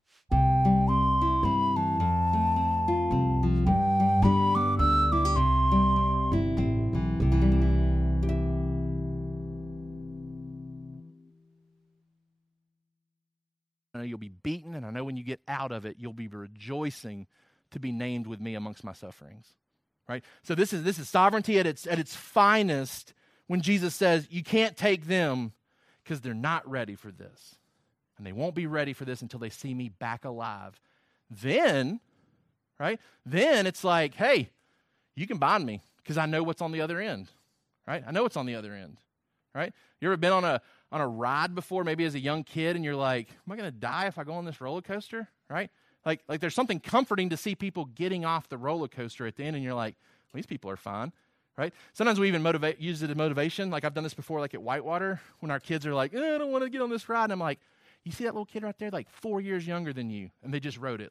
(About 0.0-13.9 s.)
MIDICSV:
0, 0, Header, 1, 4, 480
1, 0, Start_track
1, 0, Key_signature, 0, "major"
1, 0, Tempo, 558659
1, 274, Time_signature, 3, 2, 24, 8
1, 3635, Tempo, 579710
1, 5075, Tempo, 621762
1, 6035, Tempo, 642398
1, 11063, End_track
2, 0, Start_track
2, 0, Title_t, "Flute"
2, 0, Program_c, 0, 73
2, 270, Note_on_c, 0, 79, 74
2, 756, Note_on_c, 0, 84, 74
2, 768, Note_off_c, 0, 79, 0
2, 1242, Note_on_c, 0, 83, 73
2, 1255, Note_off_c, 0, 84, 0
2, 1516, Note_on_c, 0, 81, 72
2, 1529, Note_off_c, 0, 83, 0
2, 2954, Note_off_c, 0, 81, 0
2, 3146, Note_on_c, 0, 79, 68
2, 3635, Note_on_c, 0, 83, 79
2, 3647, Note_off_c, 0, 79, 0
2, 3900, Note_on_c, 0, 86, 83
2, 3913, Note_off_c, 0, 83, 0
2, 4087, Note_off_c, 0, 86, 0
2, 4092, Note_on_c, 0, 88, 90
2, 4372, Note_on_c, 0, 86, 80
2, 4385, Note_off_c, 0, 88, 0
2, 4570, Note_on_c, 0, 84, 70
2, 4582, Note_off_c, 0, 86, 0
2, 5341, Note_off_c, 0, 84, 0
2, 11063, End_track
3, 0, Start_track
3, 0, Title_t, "Nylon-string guitar"
3, 0, Program_c, 1, 24
3, 272, Note_on_c, 1, 48, 53
3, 557, Note_on_c, 1, 55, 53
3, 763, Note_on_c, 1, 60, 45
3, 1044, Note_on_c, 1, 64, 58
3, 1242, Note_off_c, 1, 60, 0
3, 1246, Note_on_c, 1, 60, 54
3, 1511, Note_off_c, 1, 48, 0
3, 1514, Note_on_c, 1, 52, 53
3, 1689, Note_off_c, 1, 52, 0
3, 1695, Note_off_c, 1, 60, 0
3, 1715, Note_off_c, 1, 55, 0
3, 1718, Note_off_c, 1, 64, 0
3, 1718, Note_on_c, 1, 41, 62
3, 2004, Note_on_c, 1, 57, 50
3, 2201, Note_on_c, 1, 60, 47
3, 2474, Note_on_c, 1, 65, 55
3, 2670, Note_off_c, 1, 60, 0
3, 2680, Note_on_c, 1, 60, 50
3, 2946, Note_on_c, 1, 53, 54
3, 3126, Note_off_c, 1, 53, 0
3, 3130, Note_off_c, 1, 65, 0
3, 3132, Note_off_c, 1, 41, 0
3, 3133, Note_off_c, 1, 60, 0
3, 3135, Note_off_c, 1, 57, 0
3, 3149, Note_on_c, 1, 43, 60
3, 3435, Note_on_c, 1, 55, 52
3, 3609, Note_off_c, 1, 43, 0
3, 3627, Note_on_c, 1, 43, 62
3, 3631, Note_on_c, 1, 50, 50
3, 3635, Note_off_c, 1, 55, 0
3, 3639, Note_on_c, 1, 59, 47
3, 3645, Note_on_c, 1, 62, 51
3, 3651, Note_on_c, 1, 67, 59
3, 3895, Note_off_c, 1, 59, 0
3, 3905, Note_on_c, 1, 59, 51
3, 4092, Note_off_c, 1, 62, 0
3, 4102, Note_on_c, 1, 62, 50
3, 4372, Note_off_c, 1, 67, 0
3, 4375, Note_on_c, 1, 64, 57
3, 4479, Note_off_c, 1, 64, 0
3, 4479, Note_on_c, 1, 67, 51
3, 4556, Note_off_c, 1, 43, 0
3, 4558, Note_off_c, 1, 62, 0
3, 4559, Note_off_c, 1, 59, 0
3, 4567, Note_on_c, 1, 48, 68
3, 4582, Note_off_c, 1, 67, 0
3, 4583, Note_off_c, 1, 50, 0
3, 4864, Note_on_c, 1, 55, 56
3, 5068, Note_on_c, 1, 60, 46
3, 5353, Note_on_c, 1, 64, 57
3, 5537, Note_off_c, 1, 60, 0
3, 5547, Note_on_c, 1, 60, 53
3, 5820, Note_off_c, 1, 48, 0
3, 5829, Note_on_c, 1, 52, 52
3, 6009, Note_off_c, 1, 60, 0
3, 6010, Note_off_c, 1, 52, 0
3, 6038, Note_on_c, 1, 48, 55
3, 6113, Note_on_c, 1, 52, 52
3, 6177, Note_off_c, 1, 55, 0
3, 6186, Note_on_c, 1, 55, 50
3, 6262, Note_on_c, 1, 60, 50
3, 6326, Note_off_c, 1, 64, 0
3, 6335, Note_on_c, 1, 64, 47
3, 6789, Note_off_c, 1, 55, 0
3, 6792, Note_on_c, 1, 67, 60
3, 6834, Note_off_c, 1, 64, 0
3, 6837, Note_on_c, 1, 76, 57
3, 8851, Note_off_c, 1, 48, 0
3, 8926, Note_off_c, 1, 52, 0
3, 9075, Note_off_c, 1, 60, 0
3, 9605, Note_off_c, 1, 67, 0
3, 9650, Note_off_c, 1, 76, 0
3, 11063, End_track
4, 0, Start_track
4, 0, Title_t, "Upright bass"
4, 0, Program_c, 2, 32
4, 271, Note_on_c, 2, 36, 71
4, 1197, Note_off_c, 2, 36, 0
4, 1229, Note_on_c, 2, 43, 75
4, 1707, Note_off_c, 2, 43, 0
4, 1707, Note_on_c, 2, 41, 71
4, 2636, Note_off_c, 2, 41, 0
4, 2670, Note_on_c, 2, 36, 71
4, 3149, Note_on_c, 2, 43, 80
4, 3162, Note_off_c, 2, 36, 0
4, 3609, Note_off_c, 2, 43, 0
4, 3629, Note_on_c, 2, 43, 85
4, 4079, Note_off_c, 2, 43, 0
4, 4099, Note_on_c, 2, 38, 80
4, 4578, Note_off_c, 2, 38, 0
4, 4578, Note_on_c, 2, 36, 72
4, 5314, Note_off_c, 2, 36, 0
4, 5343, Note_on_c, 2, 31, 69
4, 5524, Note_off_c, 2, 31, 0
4, 5538, Note_on_c, 2, 33, 71
4, 5795, Note_off_c, 2, 33, 0
4, 5817, Note_on_c, 2, 35, 57
4, 6007, Note_off_c, 2, 35, 0
4, 6025, Note_on_c, 2, 36, 73
4, 8808, Note_off_c, 2, 36, 0
4, 11063, End_track
0, 0, End_of_file